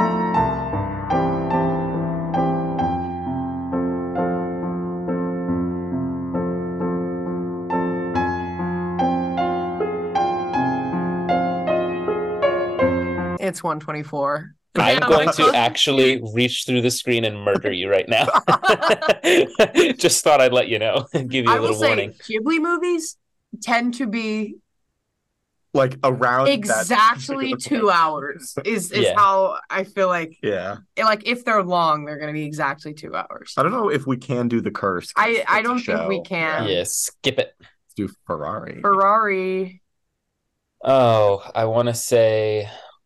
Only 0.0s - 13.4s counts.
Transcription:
grand piano
Already playing: C2 C3 F3 E5 F5 G5 A#5 C6
0.00 A3 A4
0.34 C2 A5
0.73 G2
1.10 E3 C4 G4 G5
1.50 E3 C4 G4 A5
1.94 E3
2.34 E3 C4 G4 G5
2.79 F2 G5
3.26 C3
3.72 F3 C4 A4
4.15 F3 C4 A4 F5
4.63 F3
5.08 F3 C4 A4
5.48 F2
5.92 C3
6.34 F3 C4 A4
6.80 F3 C4 A4
7.26 F3
7.70 F3 C4 A4 A5
8.14 F2 G#5
8.59 F3
8.99 C4 G5
9.37 F4 F5
9.80 G#4
10.15 F4 G5
10.53 C3 G#5
10.93 F3
11.29 C4 F5
11.67 F4 D#5
12.08 G#4
12.42 F4 C#5
12.79 F2 C5
13.18 F3

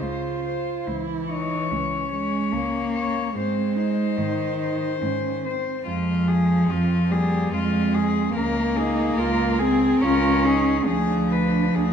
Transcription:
cello
Already playing: C#3 C5
0.01 C#2 F4
0.45 C5
0.86 C#2 E3 E4
1.30 D#4 C#5
1.71 C#2 C#4
2.13 G#3 C#5
2.53 C#2 A#3
2.95 C#5
3.35 G#2 G#3 C4 C5
3.76 D#4 C5
4.18 G#2 D#3
4.63 C5
5.02 G#2 C#4
5.45 C4 C5
5.85 F2 F3 G#3 F4
6.28 G#4
6.69 F2 C4 F4
7.10 G3 A#3 G#4
7.52 F2 G#3 C4 F4
7.94 G#4
8.35 C#2 A#3 C#4 A#4
8.76 D#4 G#4
9.16 C#2 F4 A#4
9.59 C4 G#4
10.01 C#2 C#4 F4 A#4
10.44 D#4 G#4
10.86 D2 F3 D4 G#4
11.32 B4
11.74 D2 G#4

